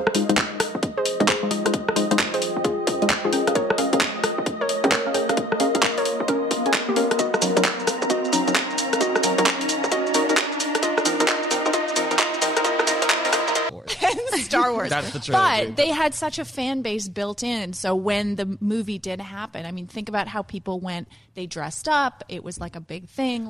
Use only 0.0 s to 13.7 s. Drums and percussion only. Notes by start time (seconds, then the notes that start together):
0.07 cross-stick
0.15 open hi-hat
0.29 closed hi-hat
0.37 kick, clap, closed hi-hat
0.60 cross-stick, open hi-hat
0.83 kick, closed hi-hat
1.05 open hi-hat
1.20 closed hi-hat
1.28 kick, clap, closed hi-hat
1.51 open hi-hat
1.66 cross-stick, closed hi-hat
1.74 kick, closed hi-hat
1.88 cross-stick
1.96 open hi-hat
2.11 closed hi-hat
2.19 kick, clap, closed hi-hat
2.34 open hi-hat
2.42 open hi-hat
2.64 kick, closed hi-hat
2.87 open hi-hat
3.02 closed hi-hat
3.10 kick, clap, closed hi-hat
3.33 open hi-hat
3.47 cross-stick, closed hi-hat
3.55 kick, closed hi-hat
3.70 cross-stick
3.78 open hi-hat
3.93 closed hi-hat
4.01 kick, clap, closed hi-hat
4.24 cross-stick, open hi-hat
4.46 kick, closed hi-hat
4.69 open hi-hat
4.84 closed hi-hat
4.92 kick, clap, closed hi-hat
5.14 open hi-hat
5.29 cross-stick, closed hi-hat
5.37 kick, closed hi-hat
5.52 cross-stick
5.60 open hi-hat
5.75 kick, closed hi-hat
5.83 kick, clap, closed hi-hat
5.98 open hi-hat
6.05 open hi-hat
6.28 kick, closed hi-hat
6.51 open hi-hat
6.66 closed hi-hat
6.74 kick, clap, closed hi-hat
6.96 open hi-hat
7.11 cross-stick, closed hi-hat
7.19 kick, closed hi-hat, shaker
7.34 cross-stick, shaker
7.42 open hi-hat, shaker
7.57 closed hi-hat, shaker
7.64 kick, clap, closed hi-hat, shaker
7.80 shaker
7.87 cross-stick, open hi-hat, shaker
8.02 shaker
8.10 kick, closed hi-hat, shaker
8.25 shaker
8.33 open hi-hat, shaker
8.48 closed hi-hat, shaker
8.55 kick, clap, closed hi-hat, shaker
8.70 shaker
8.78 open hi-hat, shaker
8.93 cross-stick, closed hi-hat, shaker
9.01 kick, closed hi-hat, shaker
9.16 cross-stick, shaker
9.23 open hi-hat, shaker
9.38 closed hi-hat, shaker
9.46 kick, clap, closed hi-hat, shaker
9.61 open hi-hat, shaker
9.69 open hi-hat, shaker
9.84 shaker
9.92 kick, closed hi-hat, shaker
10.06 shaker
10.14 open hi-hat, shaker
10.29 closed hi-hat, shaker
10.37 kick, clap, closed hi-hat, shaker
10.52 shaker
10.60 open hi-hat, shaker
10.75 cross-stick, closed hi-hat, shaker
10.83 kick, closed hi-hat, shaker
10.98 cross-stick, shaker
11.05 open hi-hat, shaker
11.20 closed hi-hat, shaker
11.28 kick, clap, closed hi-hat, shaker
11.43 shaker
11.51 open hi-hat, shaker
11.66 shaker
11.73 kick, closed hi-hat, shaker
11.88 shaker
11.96 open hi-hat, shaker
12.11 closed hi-hat, shaker
12.19 kick, clap, closed hi-hat, shaker
12.34 shaker
12.42 open hi-hat, shaker
12.57 cross-stick, closed hi-hat, shaker
12.64 kick, closed hi-hat, shaker
12.79 cross-stick, shaker
12.87 open hi-hat, shaker
13.02 kick, closed hi-hat, shaker
13.10 kick, clap, closed hi-hat, shaker
13.25 open hi-hat, shaker
13.33 cross-stick, open hi-hat, shaker
13.48 shaker
13.55 kick, closed hi-hat, shaker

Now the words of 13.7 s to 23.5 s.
Wars. Star Wars. That's the trilogy. But they had such a fan base built in. So when the movie did happen, I mean, think about how people went, they dressed up. It was like a big thing.